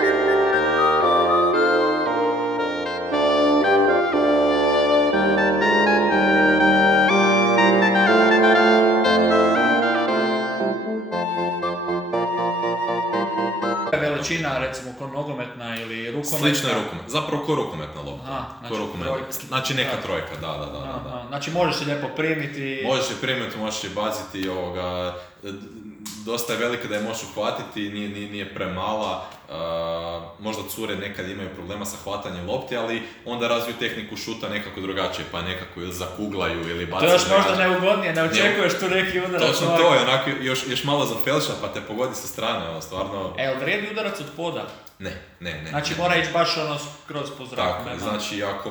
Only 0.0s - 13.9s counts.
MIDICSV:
0, 0, Header, 1, 6, 480
1, 0, Start_track
1, 0, Key_signature, -2, "major"
1, 0, Tempo, 502934
1, 25, Time_signature, 2, 2, 24, 8
1, 1465, Tempo, 519931
1, 3865, Tempo, 491803
1, 6754, Key_signature, -1, "major"
1, 8665, Tempo, 513699
1, 11065, Tempo, 498339
1, 13282, End_track
2, 0, Start_track
2, 0, Title_t, "Flute"
2, 0, Program_c, 0, 73
2, 23, Note_on_c, 0, 94, 126
2, 80, Note_off_c, 0, 94, 0
2, 262, Note_on_c, 0, 93, 117
2, 319, Note_off_c, 0, 93, 0
2, 499, Note_on_c, 0, 91, 107
2, 556, Note_off_c, 0, 91, 0
2, 737, Note_on_c, 0, 87, 118
2, 972, Note_off_c, 0, 87, 0
2, 978, Note_on_c, 0, 86, 118
2, 1216, Note_off_c, 0, 86, 0
2, 1225, Note_on_c, 0, 87, 108
2, 1460, Note_off_c, 0, 87, 0
2, 1466, Note_on_c, 0, 89, 100
2, 1701, Note_off_c, 0, 89, 0
2, 1708, Note_on_c, 0, 84, 91
2, 1945, Note_off_c, 0, 84, 0
2, 1952, Note_on_c, 0, 82, 89
2, 2430, Note_off_c, 0, 82, 0
2, 2927, Note_on_c, 0, 74, 98
2, 3398, Note_on_c, 0, 79, 97
2, 3412, Note_off_c, 0, 74, 0
2, 3631, Note_on_c, 0, 77, 85
2, 3645, Note_off_c, 0, 79, 0
2, 3855, Note_off_c, 0, 77, 0
2, 3861, Note_on_c, 0, 74, 112
2, 4813, Note_off_c, 0, 74, 0
2, 4837, Note_on_c, 0, 70, 82
2, 5283, Note_off_c, 0, 70, 0
2, 5316, Note_on_c, 0, 70, 84
2, 5785, Note_off_c, 0, 70, 0
2, 5792, Note_on_c, 0, 70, 92
2, 6264, Note_off_c, 0, 70, 0
2, 6269, Note_on_c, 0, 70, 93
2, 6742, Note_off_c, 0, 70, 0
2, 6751, Note_on_c, 0, 70, 105
2, 7238, Note_on_c, 0, 72, 101
2, 7253, Note_off_c, 0, 70, 0
2, 7707, Note_off_c, 0, 72, 0
2, 7713, Note_on_c, 0, 72, 109
2, 8179, Note_off_c, 0, 72, 0
2, 8187, Note_on_c, 0, 72, 102
2, 8656, Note_off_c, 0, 72, 0
2, 8672, Note_on_c, 0, 72, 93
2, 9144, Note_on_c, 0, 74, 82
2, 9158, Note_off_c, 0, 72, 0
2, 9623, Note_on_c, 0, 72, 76
2, 9637, Note_off_c, 0, 74, 0
2, 9888, Note_off_c, 0, 72, 0
2, 10104, Note_on_c, 0, 72, 65
2, 10160, Note_off_c, 0, 72, 0
2, 10591, Note_on_c, 0, 81, 103
2, 11032, Note_off_c, 0, 81, 0
2, 11066, Note_on_c, 0, 86, 93
2, 11124, Note_off_c, 0, 86, 0
2, 11312, Note_on_c, 0, 84, 73
2, 11370, Note_off_c, 0, 84, 0
2, 11558, Note_on_c, 0, 82, 111
2, 12498, Note_off_c, 0, 82, 0
2, 12519, Note_on_c, 0, 82, 99
2, 12588, Note_on_c, 0, 84, 86
2, 12603, Note_off_c, 0, 82, 0
2, 12649, Note_on_c, 0, 82, 103
2, 12664, Note_off_c, 0, 84, 0
2, 12995, Note_on_c, 0, 88, 106
2, 13010, Note_off_c, 0, 82, 0
2, 13222, Note_off_c, 0, 88, 0
2, 13228, Note_on_c, 0, 86, 107
2, 13282, Note_off_c, 0, 86, 0
2, 13282, End_track
3, 0, Start_track
3, 0, Title_t, "Oboe"
3, 0, Program_c, 1, 68
3, 23, Note_on_c, 1, 70, 88
3, 494, Note_off_c, 1, 70, 0
3, 500, Note_on_c, 1, 70, 97
3, 966, Note_on_c, 1, 74, 79
3, 981, Note_off_c, 1, 70, 0
3, 1457, Note_off_c, 1, 74, 0
3, 1463, Note_on_c, 1, 72, 89
3, 1954, Note_on_c, 1, 70, 72
3, 1968, Note_off_c, 1, 72, 0
3, 2393, Note_off_c, 1, 70, 0
3, 2438, Note_on_c, 1, 70, 89
3, 2668, Note_off_c, 1, 70, 0
3, 2685, Note_on_c, 1, 72, 81
3, 2794, Note_off_c, 1, 72, 0
3, 2934, Note_on_c, 1, 74, 110
3, 3369, Note_off_c, 1, 74, 0
3, 3407, Note_on_c, 1, 79, 113
3, 3510, Note_off_c, 1, 79, 0
3, 3634, Note_on_c, 1, 77, 90
3, 3860, Note_on_c, 1, 74, 111
3, 3874, Note_off_c, 1, 77, 0
3, 4829, Note_off_c, 1, 74, 0
3, 4835, Note_on_c, 1, 79, 102
3, 5067, Note_off_c, 1, 79, 0
3, 5073, Note_on_c, 1, 81, 104
3, 5182, Note_off_c, 1, 81, 0
3, 5307, Note_on_c, 1, 82, 125
3, 5546, Note_off_c, 1, 82, 0
3, 5552, Note_on_c, 1, 80, 109
3, 5660, Note_off_c, 1, 80, 0
3, 5791, Note_on_c, 1, 79, 117
3, 6263, Note_off_c, 1, 79, 0
3, 6268, Note_on_c, 1, 79, 127
3, 6753, Note_on_c, 1, 86, 127
3, 6768, Note_off_c, 1, 79, 0
3, 7220, Note_off_c, 1, 86, 0
3, 7226, Note_on_c, 1, 82, 127
3, 7335, Note_off_c, 1, 82, 0
3, 7462, Note_on_c, 1, 81, 127
3, 7517, Note_off_c, 1, 81, 0
3, 7585, Note_on_c, 1, 79, 127
3, 7702, Note_on_c, 1, 77, 127
3, 7717, Note_off_c, 1, 79, 0
3, 7931, Note_off_c, 1, 77, 0
3, 7937, Note_on_c, 1, 81, 127
3, 7994, Note_off_c, 1, 81, 0
3, 8055, Note_on_c, 1, 79, 127
3, 8167, Note_off_c, 1, 79, 0
3, 8173, Note_on_c, 1, 77, 127
3, 8413, Note_off_c, 1, 77, 0
3, 8654, Note_on_c, 1, 72, 118
3, 8762, Note_off_c, 1, 72, 0
3, 8901, Note_on_c, 1, 76, 122
3, 9136, Note_on_c, 1, 79, 127
3, 9150, Note_off_c, 1, 76, 0
3, 9374, Note_off_c, 1, 79, 0
3, 9380, Note_on_c, 1, 77, 104
3, 9506, Note_on_c, 1, 74, 92
3, 9520, Note_off_c, 1, 77, 0
3, 9616, Note_off_c, 1, 74, 0
3, 9622, Note_on_c, 1, 72, 94
3, 10096, Note_off_c, 1, 72, 0
3, 10594, Note_on_c, 1, 72, 71
3, 10700, Note_off_c, 1, 72, 0
3, 10833, Note_on_c, 1, 72, 59
3, 10938, Note_off_c, 1, 72, 0
3, 11064, Note_on_c, 1, 72, 70
3, 11174, Note_off_c, 1, 72, 0
3, 11312, Note_on_c, 1, 72, 61
3, 11420, Note_off_c, 1, 72, 0
3, 11551, Note_on_c, 1, 74, 74
3, 11659, Note_off_c, 1, 74, 0
3, 11787, Note_on_c, 1, 74, 63
3, 11897, Note_off_c, 1, 74, 0
3, 12028, Note_on_c, 1, 74, 68
3, 12138, Note_off_c, 1, 74, 0
3, 12269, Note_on_c, 1, 74, 64
3, 12378, Note_off_c, 1, 74, 0
3, 12513, Note_on_c, 1, 72, 73
3, 12620, Note_off_c, 1, 72, 0
3, 12754, Note_on_c, 1, 72, 64
3, 12860, Note_off_c, 1, 72, 0
3, 12986, Note_on_c, 1, 72, 75
3, 13093, Note_off_c, 1, 72, 0
3, 13220, Note_on_c, 1, 72, 72
3, 13282, Note_off_c, 1, 72, 0
3, 13282, End_track
4, 0, Start_track
4, 0, Title_t, "Clarinet"
4, 0, Program_c, 2, 71
4, 27, Note_on_c, 2, 67, 97
4, 979, Note_on_c, 2, 65, 91
4, 993, Note_off_c, 2, 67, 0
4, 1468, Note_on_c, 2, 63, 79
4, 1482, Note_off_c, 2, 65, 0
4, 1943, Note_off_c, 2, 63, 0
4, 1949, Note_on_c, 2, 62, 71
4, 2671, Note_off_c, 2, 62, 0
4, 2926, Note_on_c, 2, 62, 106
4, 3365, Note_off_c, 2, 62, 0
4, 3396, Note_on_c, 2, 67, 102
4, 3619, Note_off_c, 2, 67, 0
4, 3624, Note_on_c, 2, 65, 87
4, 3731, Note_off_c, 2, 65, 0
4, 3862, Note_on_c, 2, 62, 104
4, 4813, Note_off_c, 2, 62, 0
4, 4826, Note_on_c, 2, 63, 88
4, 5313, Note_on_c, 2, 65, 89
4, 5328, Note_off_c, 2, 63, 0
4, 5789, Note_on_c, 2, 63, 101
4, 5804, Note_off_c, 2, 65, 0
4, 6272, Note_off_c, 2, 63, 0
4, 6276, Note_on_c, 2, 63, 97
4, 6753, Note_on_c, 2, 65, 103
4, 6768, Note_off_c, 2, 63, 0
4, 7230, Note_on_c, 2, 64, 97
4, 7244, Note_off_c, 2, 65, 0
4, 7709, Note_off_c, 2, 64, 0
4, 7715, Note_on_c, 2, 65, 105
4, 8180, Note_off_c, 2, 65, 0
4, 8190, Note_on_c, 2, 65, 99
4, 8658, Note_off_c, 2, 65, 0
4, 8669, Note_on_c, 2, 65, 98
4, 8899, Note_on_c, 2, 64, 92
4, 8913, Note_off_c, 2, 65, 0
4, 9138, Note_on_c, 2, 62, 85
4, 9152, Note_off_c, 2, 64, 0
4, 9385, Note_on_c, 2, 64, 78
4, 9399, Note_off_c, 2, 62, 0
4, 9618, Note_off_c, 2, 64, 0
4, 9624, Note_on_c, 2, 65, 82
4, 10110, Note_on_c, 2, 64, 70
4, 10124, Note_off_c, 2, 65, 0
4, 10352, Note_off_c, 2, 64, 0
4, 10600, Note_on_c, 2, 65, 72
4, 10705, Note_off_c, 2, 65, 0
4, 10832, Note_on_c, 2, 65, 61
4, 10937, Note_off_c, 2, 65, 0
4, 11070, Note_on_c, 2, 65, 64
4, 11178, Note_off_c, 2, 65, 0
4, 11316, Note_on_c, 2, 65, 69
4, 11423, Note_off_c, 2, 65, 0
4, 11559, Note_on_c, 2, 65, 77
4, 11665, Note_off_c, 2, 65, 0
4, 11797, Note_on_c, 2, 65, 68
4, 11904, Note_off_c, 2, 65, 0
4, 12032, Note_on_c, 2, 65, 69
4, 12141, Note_off_c, 2, 65, 0
4, 12276, Note_on_c, 2, 65, 73
4, 12383, Note_off_c, 2, 65, 0
4, 12507, Note_on_c, 2, 64, 76
4, 12615, Note_off_c, 2, 64, 0
4, 12742, Note_on_c, 2, 64, 68
4, 12851, Note_off_c, 2, 64, 0
4, 12983, Note_on_c, 2, 64, 74
4, 13091, Note_off_c, 2, 64, 0
4, 13231, Note_on_c, 2, 64, 72
4, 13282, Note_off_c, 2, 64, 0
4, 13282, End_track
5, 0, Start_track
5, 0, Title_t, "French horn"
5, 0, Program_c, 3, 60
5, 26, Note_on_c, 3, 67, 120
5, 978, Note_on_c, 3, 65, 92
5, 992, Note_off_c, 3, 67, 0
5, 1468, Note_on_c, 3, 69, 94
5, 1482, Note_off_c, 3, 65, 0
5, 1807, Note_off_c, 3, 69, 0
5, 1950, Note_on_c, 3, 70, 83
5, 2671, Note_off_c, 3, 70, 0
5, 2927, Note_on_c, 3, 62, 100
5, 3396, Note_on_c, 3, 67, 101
5, 3410, Note_off_c, 3, 62, 0
5, 3632, Note_off_c, 3, 67, 0
5, 3637, Note_on_c, 3, 65, 77
5, 3861, Note_off_c, 3, 65, 0
5, 3866, Note_on_c, 3, 62, 106
5, 4816, Note_off_c, 3, 62, 0
5, 4838, Note_on_c, 3, 55, 87
5, 5315, Note_on_c, 3, 56, 85
5, 5330, Note_off_c, 3, 55, 0
5, 5790, Note_off_c, 3, 56, 0
5, 5795, Note_on_c, 3, 55, 88
5, 6265, Note_off_c, 3, 55, 0
5, 6280, Note_on_c, 3, 55, 94
5, 6748, Note_off_c, 3, 55, 0
5, 6759, Note_on_c, 3, 55, 104
5, 7224, Note_off_c, 3, 55, 0
5, 7235, Note_on_c, 3, 55, 103
5, 7717, Note_on_c, 3, 57, 106
5, 7731, Note_off_c, 3, 55, 0
5, 8187, Note_off_c, 3, 57, 0
5, 8193, Note_on_c, 3, 57, 101
5, 8659, Note_off_c, 3, 57, 0
5, 8667, Note_on_c, 3, 57, 93
5, 9143, Note_on_c, 3, 58, 86
5, 9157, Note_off_c, 3, 57, 0
5, 9627, Note_on_c, 3, 57, 75
5, 9641, Note_off_c, 3, 58, 0
5, 9970, Note_off_c, 3, 57, 0
5, 10115, Note_on_c, 3, 55, 71
5, 10223, Note_off_c, 3, 55, 0
5, 10355, Note_on_c, 3, 57, 77
5, 10463, Note_off_c, 3, 57, 0
5, 10598, Note_on_c, 3, 53, 67
5, 10703, Note_off_c, 3, 53, 0
5, 10835, Note_on_c, 3, 53, 59
5, 10940, Note_off_c, 3, 53, 0
5, 11068, Note_on_c, 3, 53, 60
5, 11177, Note_off_c, 3, 53, 0
5, 11316, Note_on_c, 3, 53, 62
5, 11423, Note_off_c, 3, 53, 0
5, 11556, Note_on_c, 3, 53, 69
5, 11663, Note_off_c, 3, 53, 0
5, 11797, Note_on_c, 3, 53, 63
5, 11904, Note_off_c, 3, 53, 0
5, 12036, Note_on_c, 3, 53, 61
5, 12144, Note_off_c, 3, 53, 0
5, 12278, Note_on_c, 3, 53, 60
5, 12385, Note_off_c, 3, 53, 0
5, 12524, Note_on_c, 3, 55, 72
5, 12628, Note_off_c, 3, 55, 0
5, 12757, Note_on_c, 3, 55, 67
5, 12862, Note_off_c, 3, 55, 0
5, 12989, Note_on_c, 3, 55, 67
5, 13095, Note_off_c, 3, 55, 0
5, 13229, Note_on_c, 3, 55, 64
5, 13282, Note_off_c, 3, 55, 0
5, 13282, End_track
6, 0, Start_track
6, 0, Title_t, "Bassoon"
6, 0, Program_c, 4, 70
6, 26, Note_on_c, 4, 38, 100
6, 497, Note_off_c, 4, 38, 0
6, 503, Note_on_c, 4, 39, 95
6, 969, Note_off_c, 4, 39, 0
6, 975, Note_on_c, 4, 41, 105
6, 1455, Note_off_c, 4, 41, 0
6, 1467, Note_on_c, 4, 41, 84
6, 1940, Note_off_c, 4, 41, 0
6, 1952, Note_on_c, 4, 46, 80
6, 2443, Note_on_c, 4, 41, 75
6, 2457, Note_off_c, 4, 46, 0
6, 2923, Note_off_c, 4, 41, 0
6, 2928, Note_on_c, 4, 38, 101
6, 3398, Note_on_c, 4, 43, 98
6, 3412, Note_off_c, 4, 38, 0
6, 3623, Note_off_c, 4, 43, 0
6, 3628, Note_on_c, 4, 41, 80
6, 3735, Note_off_c, 4, 41, 0
6, 3860, Note_on_c, 4, 38, 104
6, 4812, Note_off_c, 4, 38, 0
6, 4827, Note_on_c, 4, 39, 93
6, 5313, Note_on_c, 4, 38, 97
6, 5328, Note_off_c, 4, 39, 0
6, 5784, Note_off_c, 4, 38, 0
6, 5790, Note_on_c, 4, 39, 101
6, 6733, Note_off_c, 4, 39, 0
6, 6753, Note_on_c, 4, 46, 113
6, 7690, Note_off_c, 4, 46, 0
6, 7711, Note_on_c, 4, 45, 116
6, 8647, Note_off_c, 4, 45, 0
6, 8666, Note_on_c, 4, 41, 108
6, 9137, Note_on_c, 4, 46, 93
6, 9151, Note_off_c, 4, 41, 0
6, 9615, Note_off_c, 4, 46, 0
6, 9620, Note_on_c, 4, 48, 84
6, 10095, Note_off_c, 4, 48, 0
6, 10108, Note_on_c, 4, 48, 78
6, 10217, Note_off_c, 4, 48, 0
6, 10591, Note_on_c, 4, 41, 81
6, 10697, Note_off_c, 4, 41, 0
6, 10828, Note_on_c, 4, 41, 69
6, 10934, Note_off_c, 4, 41, 0
6, 11068, Note_on_c, 4, 41, 72
6, 11177, Note_off_c, 4, 41, 0
6, 11308, Note_on_c, 4, 41, 68
6, 11417, Note_off_c, 4, 41, 0
6, 11552, Note_on_c, 4, 46, 79
6, 11660, Note_off_c, 4, 46, 0
6, 11792, Note_on_c, 4, 46, 72
6, 11900, Note_off_c, 4, 46, 0
6, 12032, Note_on_c, 4, 46, 74
6, 12141, Note_off_c, 4, 46, 0
6, 12276, Note_on_c, 4, 46, 73
6, 12383, Note_off_c, 4, 46, 0
6, 12514, Note_on_c, 4, 46, 84
6, 12621, Note_off_c, 4, 46, 0
6, 12752, Note_on_c, 4, 46, 77
6, 12859, Note_off_c, 4, 46, 0
6, 12991, Note_on_c, 4, 46, 83
6, 13097, Note_off_c, 4, 46, 0
6, 13227, Note_on_c, 4, 46, 79
6, 13282, Note_off_c, 4, 46, 0
6, 13282, End_track
0, 0, End_of_file